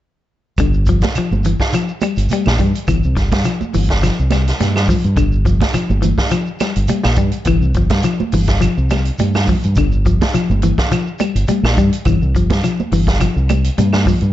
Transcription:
0.58 fingered electric bass G1, clean electric guitar D3, kick, closed hi-hat, high conga, claves, shekere
0.74 shekere
0.86 clean electric guitar F3, kick, closed hi-hat, shekere
1.01 kick, snare, closed hi-hat, high conga, shekere
1.15 clean electric guitar F3, muted fingered electric bass stroke, closed hi-hat, high conga, claves, shekere
1.31 fingered electric bass G1, high conga, shekere
1.44 clean electric guitar E3, closed hi-hat, low conga, shekere
1.59 kick, snare, shekere
1.73 clean electric guitar F3, closed hi-hat, high conga, claves, shekere
1.88 shekere
2.01 clean electric guitar G3, closed hi-hat, high conga, claves, shekere
2.16 fingered electric bass G1, closed hi-hat, shekere
2.29 clean electric guitar G3, muted fingered electric bass stroke, closed hi-hat, high conga, shekere
2.45 fingered electric bass A#1, snare, high conga, claves, shekere
2.59 fingered electric bass G2, clean electric guitar G3, kick, closed hi-hat, low conga, shekere
2.74 closed hi-hat, shekere
2.88 fingered electric bass G1, clean electric guitar E3, kick, closed hi-hat, high conga, claves, shekere
3.03 fingered electric bass C2, shekere
3.17 fingered electric bass G1, muted clean electric guitar stroke, kick, snare, closed hi-hat, shekere
3.32 fingered electric bass G2, kick, snare, closed hi-hat, high conga, shekere
3.44 clean electric guitar F3, closed hi-hat, high conga, claves, shekere
3.61 muted fingered electric bass stroke, high conga, shekere
3.74 fingered electric bass G1, clean electric guitar E3, open hi-hat, low conga, shekere
3.89 kick, snare, closed hi-hat, shekere
4.03 clean electric guitar F3, snare, closed hi-hat, high conga, claves, shekere
4.19 fingered electric bass C2, shekere
4.31 clean electric guitar G3, snare, closed hi-hat, high conga, claves, shekere
4.48 snare, closed hi-hat, shekere
4.60 fingered electric bass G2, clean electric guitar G3, snare, closed hi-hat, high conga, shekere
4.76 snare, claves, shekere
4.88 clean electric guitar F3, kick, open hi-hat, low conga, shekere
5.04 fingered electric bass G2, closed hi-hat, shekere
5.16 fingered electric bass G1, clean electric guitar D3, kick, closed hi-hat, high conga, claves, shekere
5.32 shekere
5.45 clean electric guitar F3, kick, closed hi-hat, shekere
5.61 kick, snare, closed hi-hat, high conga, shekere
5.74 clean electric guitar F3, muted fingered electric bass stroke, closed hi-hat, high conga, claves, shekere
5.90 fingered electric bass G1, high conga, shekere
6.02 clean electric guitar E3, closed hi-hat, high conga, low conga, shekere
6.18 kick, snare, shekere
6.31 clean electric guitar F3, closed hi-hat, high conga, claves, shekere
6.47 shekere
6.60 clean electric guitar G3, snare, closed hi-hat, high conga, claves, shekere
6.76 fingered electric bass G1, closed hi-hat, shekere
6.88 clean electric guitar G3, closed hi-hat, high conga, shekere
7.03 fingered electric bass A#1, snare, claves, shekere
7.16 fingered electric bass G2, clean electric guitar G3, kick, closed hi-hat, low conga, shekere
7.32 closed hi-hat, shekere
7.45 fingered electric bass G1, clean electric guitar E3, kick, closed hi-hat, high conga, claves, shekere
7.60 fingered electric bass C2, shekere
7.74 fingered electric bass G1, clean electric guitar F3, kick, closed hi-hat, shekere
7.90 fingered electric bass G2, kick, snare, closed hi-hat, high conga, shekere
8.03 clean electric guitar F3, closed hi-hat, high conga, claves, shekere
8.19 muted fingered electric bass stroke, high conga, shekere
8.32 fingered electric bass G1, clean electric guitar E3, open hi-hat, high conga, low conga, shekere
8.47 kick, snare, closed hi-hat, shekere
8.61 clean electric guitar F3, closed hi-hat, high conga, claves, shekere
8.77 fingered electric bass C2, shekere
8.90 clean electric guitar G3, snare, closed hi-hat, high conga, claves, shekere
9.05 closed hi-hat, shekere
9.18 fingered electric bass G2, clean electric guitar G3, closed hi-hat, high conga, shekere
9.34 snare, high conga, claves, shekere
9.47 clean electric guitar F3, kick, open hi-hat, low conga, shekere
9.63 fingered electric bass G2, closed hi-hat, shekere
9.76 fingered electric bass G1, clean electric guitar D3, kick, closed hi-hat, high conga, claves, shekere
9.92 shekere
10.06 clean electric guitar F3, kick, closed hi-hat, shekere
10.21 kick, snare, closed hi-hat, high conga, shekere
10.34 clean electric guitar F3, muted fingered electric bass stroke, closed hi-hat, high conga, claves, shekere
10.50 fingered electric bass G1, high conga, shekere
10.62 clean electric guitar E3, closed hi-hat, high conga, low conga, shekere
10.78 kick, snare, shekere
10.91 clean electric guitar F3, closed hi-hat, high conga, claves, shekere
11.07 shekere
11.19 clean electric guitar G3, closed hi-hat, high conga, claves, shekere
11.35 fingered electric bass G1, closed hi-hat, shekere
11.48 clean electric guitar G3, closed hi-hat, high conga, shekere
11.63 fingered electric bass A#1, snare, claves, shekere
11.77 fingered electric bass G2, clean electric guitar G3, kick, closed hi-hat, low conga, shekere
11.93 closed hi-hat, shekere
12.05 fingered electric bass G1, clean electric guitar E3, kick, closed hi-hat, high conga, claves, shekere
12.22 fingered electric bass C2, shekere
12.35 fingered electric bass G1, clean electric guitar F3, kick, closed hi-hat, shekere
12.50 fingered electric bass G2, kick, snare, closed hi-hat, high conga, shekere
12.64 clean electric guitar F3, closed hi-hat, high conga, claves, shekere
12.80 muted fingered electric bass stroke, high conga, shekere
12.92 fingered electric bass G1, clean electric guitar E3, open hi-hat, low conga, shekere
13.07 kick, snare, closed hi-hat, shekere
13.20 clean electric guitar F3, closed hi-hat, high conga, claves, shekere
13.36 fingered electric bass C2, shekere
13.49 clean electric guitar G3, closed hi-hat, high conga, claves, shekere
13.64 closed hi-hat, shekere
13.78 fingered electric bass G2, clean electric guitar G3, closed hi-hat, high conga, shekere
13.93 snare, high conga, claves, shekere
14.06 clean electric guitar F3, kick, open hi-hat, low conga, shekere
14.21 fingered electric bass G2, closed hi-hat, shekere

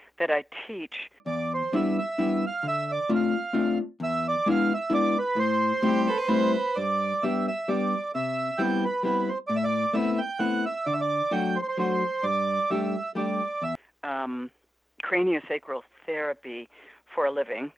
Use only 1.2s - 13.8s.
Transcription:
1.26 hollow-body jazz guitar E2, accordion D5
1.54 accordion C5
1.73 hollow-body jazz guitar G3 B3 D4 E4, accordion E5
1.98 accordion E5
2.18 hollow-body jazz guitar G3 B3 D4 E4
2.47 accordion F5
2.63 hollow-body jazz guitar D3
2.68 accordion E5
2.92 accordion D5
3.09 hollow-body jazz guitar A3 C4 D4 F4
3.15 accordion F5
3.53 hollow-body jazz guitar A3 C4 D4 F4
4.00 hollow-body jazz guitar E2, accordion E5
4.28 accordion D5
4.46 hollow-body jazz guitar G#3 B3 D4 E4, accordion F5
4.74 accordion E5
4.90 hollow-body jazz guitar G#3 B3 D4 E4
4.94 accordion D5
5.19 accordion B4
5.36 hollow-body jazz guitar A2, accordion C5
5.82 hollow-body jazz guitar G3 A3 C4 E4, violin G4
6.07 violin A4, accordion B4
6.18 violin B4
6.28 hollow-body jazz guitar G3 A3 C4 E4, accordion B4, violin C5
6.76 hollow-body jazz guitar G2, accordion D5
7.23 hollow-body jazz guitar G3 B3 D4 G4, accordion E5
7.48 accordion E5
7.68 hollow-body jazz guitar G3 B3 D4 G4, accordion D5
8.15 hollow-body jazz guitar C3, accordion E5
8.58 hollow-body jazz guitar G3 B3 C4 E4, accordion G5
8.85 accordion B4
9.03 hollow-body jazz guitar G3 B3 C4 E4, accordion B4
9.29 accordion C5
9.48 hollow-body jazz guitar A2, accordion D5
9.56 accordion E5
9.64 accordion D5
9.93 hollow-body jazz guitar A3 B3 C4 E4, accordion E5
10.18 accordion G5
10.39 hollow-body jazz guitar A3 B3 C4 E4, accordion F#5
10.66 accordion E5
10.86 hollow-body jazz guitar D3, accordion D5
10.94 accordion E5
11.01 accordion D5
11.31 hollow-body jazz guitar F#3 A3 D4 F#4, accordion G5
11.56 accordion C5
11.62 accordion C5
11.68 accordion C5
11.78 hollow-body jazz guitar F#3 A3 D4 F#4, accordion C5
12.23 hollow-body jazz guitar G2, accordion D5
12.70 hollow-body jazz guitar G3 A3 D4 G4, accordion E5
13.15 hollow-body jazz guitar G3 A3 D4 G4, accordion D5
13.62 hollow-body jazz guitar E2, accordion E5

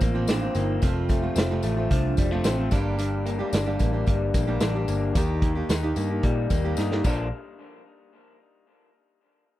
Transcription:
Already playing: clean electric guitar F3 C4, steel-string acoustic guitar A#3 C4 F4, vibraphone A#3
0.01 picked electric bass A1, clean electric guitar A#3, kick, closed hi-hat, tambourine
0.14 steel-string acoustic guitar A#2 F3 A#3 C4 F4
0.27 clean electric guitar C4, vibraphone D4, snare, closed hi-hat, tambourine
0.41 steel-string acoustic guitar A#3 C4 F4
0.55 picked electric bass G1, clean electric guitar A#3, vibraphone D#4, closed hi-hat, tambourine
0.82 picked electric bass F1, clean electric guitar F2, steel-string acoustic guitar F3 A3 C4 F4, vibraphone F4, kick, closed hi-hat, tambourine
1.09 clean electric guitar A3, kick, closed hi-hat, tambourine
1.22 steel-string acoustic guitar F3 A3 C4 F4
1.36 picked electric bass F1, clean electric guitar C4, snare, closed hi-hat, tambourine
1.50 steel-string acoustic guitar F2 C3 F3 A3 C4 F4
1.63 picked electric bass A1, clean electric guitar A3, closed hi-hat, tambourine
1.77 steel-string acoustic guitar F3 A3 C4 F4
1.91 picked electric bass C2, clean electric guitar F3, vibraphone D4, kick, closed hi-hat
2.17 picked electric bass F1, clean electric guitar G3, kick, closed hi-hat, tambourine
2.31 steel-string acoustic guitar F2 C3 F3 A3 C4 F4, clean electric guitar A3
2.44 picked electric bass A1, clean electric guitar C4, vibraphone C4, snare, closed hi-hat, tambourine
2.58 steel-string acoustic guitar F3 A3 C4 F4
2.71 picked electric bass G1, steel-string acoustic guitar G2 D3 G3 A#3 D4 G4, clean electric guitar G2, vibraphone A#3, kick, closed hi-hat, tambourine
2.99 clean electric guitar G2, closed hi-hat, tambourine
3.26 clean electric guitar A#3, closed hi-hat, tambourine
3.39 steel-string acoustic guitar G3 A#3 D4 G4
3.53 picked electric bass G1, clean electric guitar D4, snare, closed hi-hat, tambourine
3.66 steel-string acoustic guitar G2 D3 G3 A#3 D4 G4
3.79 picked electric bass A1, clean electric guitar A#3, kick, closed hi-hat, tambourine
3.93 steel-string acoustic guitar G3 A#3 D4 G4
4.06 picked electric bass G1, clean electric guitar G3, kick, closed hi-hat, tambourine
4.34 picked electric bass A#1, clean electric guitar A#3, kick, closed hi-hat, tambourine
4.47 steel-string acoustic guitar G2 D3 G3 A#3 D4 G4
4.60 picked electric bass A1, clean electric guitar D4, snare, closed hi-hat, tambourine
4.75 steel-string acoustic guitar G3 A#3 D4 G4
4.88 picked electric bass G1, clean electric guitar A#3, closed hi-hat, tambourine
5.15 picked electric bass D#2, steel-string acoustic guitar D#3 A#3 D#4 G4, clean electric guitar D#3, kick, closed hi-hat, tambourine
5.42 clean electric guitar A#3, kick, closed hi-hat
5.55 steel-string acoustic guitar A#3 D#4 G4
5.69 picked electric bass D#2, clean electric guitar D#4, snare, closed hi-hat, tambourine
5.83 steel-string acoustic guitar D#3 A#3 D#4 G4
5.96 picked electric bass G2, clean electric guitar A#3, closed hi-hat, tambourine
6.10 steel-string acoustic guitar A#3 D#4 G4
6.23 picked electric bass A#2, clean electric guitar G3, kick, closed hi-hat
6.50 picked electric bass D#2, clean electric guitar A#3, kick, closed hi-hat, tambourine
6.64 steel-string acoustic guitar D#3 A#3 D#4 G4
6.77 picked electric bass G2, clean electric guitar D#4, snare, tambourine
6.91 steel-string acoustic guitar A#3 D#4 G4, snare
7.04 picked electric bass A#1, clean electric guitar A#2 D3 F3 A#3 D4, steel-string acoustic guitar A#2 F3 A#3 D4 F4, kick, crash, tambourine

